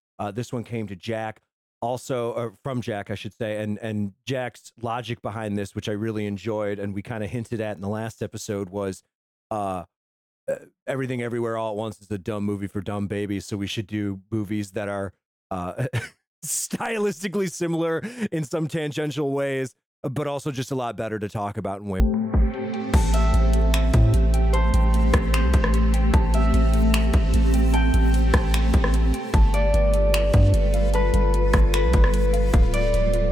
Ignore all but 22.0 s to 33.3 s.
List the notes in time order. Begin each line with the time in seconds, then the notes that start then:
Already playing: A2 A3 C4 G4 A4 C5 G5 A5
22.14 finger snap, closed hi-hat
22.33 kick, closed hi-hat
22.54 closed hi-hat
22.73 G5, closed hi-hat
22.94 A1 A3 C4 G4 C5 A5, kick, closed hi-hat, crash
23.13 E5 G5, closed hi-hat
23.34 A1 C5, closed hi-hat
23.53 A4, closed hi-hat
23.74 finger snap, closed hi-hat
23.94 A2, kick, closed hi-hat
24.14 A1, closed hi-hat
24.34 G5, closed hi-hat
24.53 C5 A5, closed hi-hat
24.73 A1 G5, closed hi-hat
24.94 C5, closed hi-hat
25.13 A1 A4, kick, cross-stick, closed hi-hat
25.33 C5, finger snap, closed hi-hat
25.44 C2
25.54 A1, kick, closed hi-hat
25.64 cross-stick
25.74 closed hi-hat
25.93 G5, closed hi-hat
26.13 A1 A5, kick, closed hi-hat
26.33 E5 G5, closed hi-hat
26.53 A1 C5, closed hi-hat
26.74 A4, closed hi-hat
26.94 finger snap, closed hi-hat
27.14 A1, kick, closed hi-hat
27.34 A1, closed hi-hat
27.54 G5, closed hi-hat
27.73 G5 A5, closed hi-hat
27.93 A1 G5, closed hi-hat
28.14 C5, closed hi-hat
28.34 A1 A4, kick, cross-stick, closed hi-hat
28.54 finger snap, closed hi-hat
28.74 A1, kick, closed hi-hat
28.84 cross-stick
28.94 closed hi-hat
29.13 G5, closed hi-hat
29.34 G1 G3 F4 A4 B4 A5, kick, closed hi-hat
29.53 D5 F5, closed hi-hat
29.74 G1 B4, closed hi-hat
29.94 A4, closed hi-hat
30.14 finger snap, closed hi-hat
30.34 G2, kick, closed hi-hat
30.54 G1, closed hi-hat
30.74 F5, closed hi-hat
30.94 B4 A5, closed hi-hat
31.14 G1 F5, closed hi-hat
31.33 B4, closed hi-hat
31.53 G1 A4, kick, cross-stick, closed hi-hat
31.74 B4, finger snap, closed hi-hat
31.84 B1
31.93 G1, kick, closed hi-hat
32.04 cross-stick
32.14 closed hi-hat
32.33 F5, closed hi-hat
32.53 D1 D3 A3 C4 D5 F5, kick, closed hi-hat
32.73 D5, closed hi-hat
32.93 D1 C5, closed hi-hat
33.13 F4, closed hi-hat